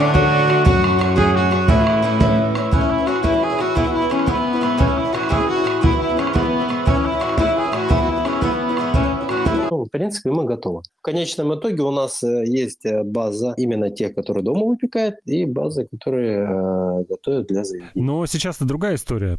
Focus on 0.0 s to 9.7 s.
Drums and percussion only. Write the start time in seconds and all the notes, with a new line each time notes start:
0.15 bodhran
0.50 bodhran
0.66 bodhran
0.84 bodhran
1.01 bodhran
1.18 bodhran
1.52 bodhran
1.68 bodhran
1.87 bodhran
2.21 bodhran
2.55 bodhran
2.73 bodhran
2.91 bodhran
3.07 bodhran
3.16 bodhran
3.24 bodhran
3.59 bodhran
3.77 bodhran
3.95 bodhran
4.11 bodhran
4.19 bodhran
4.27 bodhran
4.63 bodhran
4.80 bodhran
4.98 bodhran
5.15 bodhran
5.23 bodhran
5.32 bodhran
5.67 bodhran
5.84 bodhran
6.02 bodhran
6.19 bodhran
6.27 bodhran
6.36 bodhran
6.70 bodhran
6.87 bodhran
7.05 bodhran
7.21 bodhran
7.29 bodhran
7.38 bodhran
7.73 bodhran
7.90 bodhran
8.08 bodhran
8.25 bodhran
8.33 bodhran
8.42 bodhran
8.77 bodhran
8.94 bodhran
9.13 bodhran
9.29 bodhran
9.37 bodhran
9.46 bodhran